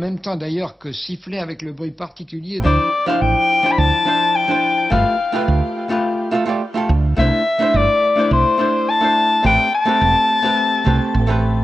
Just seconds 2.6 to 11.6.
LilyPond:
<<
  \new Staff \with { instrumentName = "Soprano saxophone" } { \time 4/4 \key c \major \tempo 4 = 106 d''8. f''16 g''8.~ g''32 b''32 a''4 g''4 | f''4 r2. | e''4 d''4 c''4 a''4 | g''8 a''2. r8 | }
  \new Staff \with { instrumentName = "Hollow-body jazz guitar" } { \time 4/4 \key c \major <f d' e' c''>8 r16 <f d' e' c''>4 <f d' e' c''>8. <f d' e' c''>8. <f d' e' c''>8. | <a f' g' b'>8 r16 <a f' g' b'>4 <a f' g' b'>8. <a f' g' a'>16 <a f' g' d''>16 r16 <a f' g' a'>16 r8 | <a d' e' c''>8 r16 <a d' e' c''>4 <a d' e' c''>8. <a d' e' c''>8. <a d' e' c''>8. | <a c' g' b'>8 r16 <a c' g' b'>4 <a c' g' b'>8. <a c' g' b'>8. <a c' g' b'>8. | }
  \new Staff \with { instrumentName = "Fretless electric bass" } { \clef bass \time 4/4 \key c \major d,8 r8 a,,8 r8 d,8 r4. | g,,8 r8 d,8 r2 d,8 | c,8 r8 g,,8 r8 c,8 r4. | a,,8 r8 e,,8 r4 c,8 a,,4 | }
>>